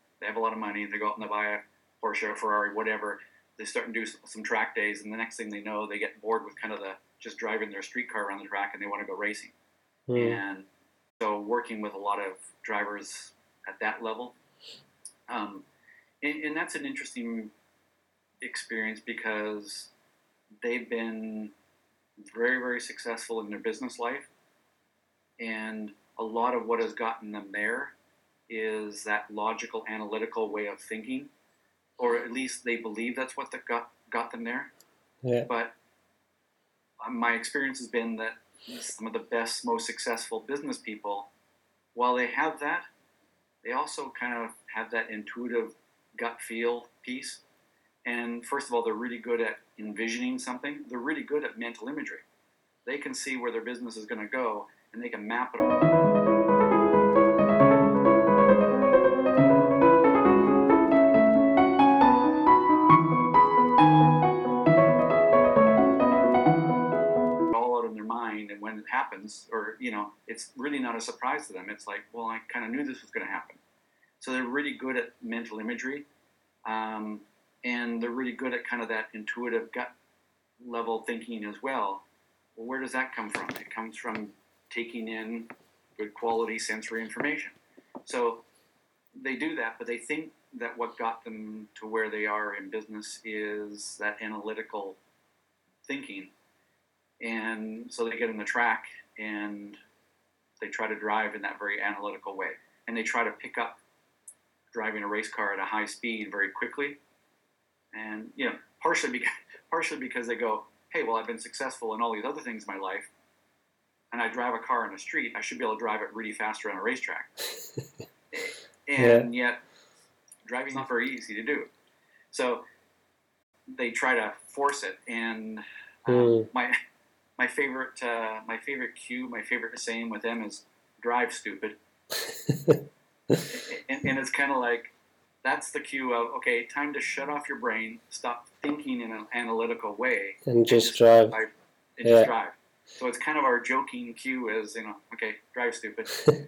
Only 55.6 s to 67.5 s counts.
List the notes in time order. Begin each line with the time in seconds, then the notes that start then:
Already playing: C#5
55.60 B3
55.70 D#5
55.81 E3 E5
55.92 B4
56.04 G#3
56.15 D#5
56.26 E4 C#5
56.48 G#3 B4
56.60 A4
56.71 E4 G#4
56.93 G#3 B4
57.15 E4 C#5
57.38 G#3 D#5
57.49 E5
57.60 C#3 C#5
57.71 A4
57.82 G#3
57.94 B4
58.05 E4 C#5
58.27 G#3 B4
58.38 C#5
58.48 G#3 C5
58.61 D#5
58.71 C4
58.82 C#5
58.93 F#4 C5
59.04 C5
59.14 C4
59.26 D#5
59.37 C#3 E5
59.49 B4
59.60 C#4
59.71 C#5
59.81 E4 B4
60.04 C#4 A4
60.15 G#4
60.25 G#3 F#4
60.47 C#4 G#4
60.70 E4 A4
60.91 C#4 E5
61.14 A3 E5
61.35 C#4
61.57 F#4 F#5
61.79 C#4 G#5
62.01 B3 A5
62.23 D#4
62.46 F#4 B5
62.69 D#4
62.89 E3 C#6
63.12 B3
63.34 G#4 B5
63.57 B3
63.78 D#3 G#5
64.00 B3
64.22 F#4 F#5
64.45 B3
64.66 E3 E5
64.77 C#5
64.88 B3
64.99 D#5
65.10 G#4 E5
65.33 B3 C#5
65.44 D#5
65.56 A3 C#5
65.67 E5
65.77 C#4 F#4 F#5
66.00 B3 D#5
66.12 E5
66.23 B3 F#4
66.34 F#5
66.46 E3 F#5
66.69 B3
66.92 G#4 E5
67.16 B3
67.39 E4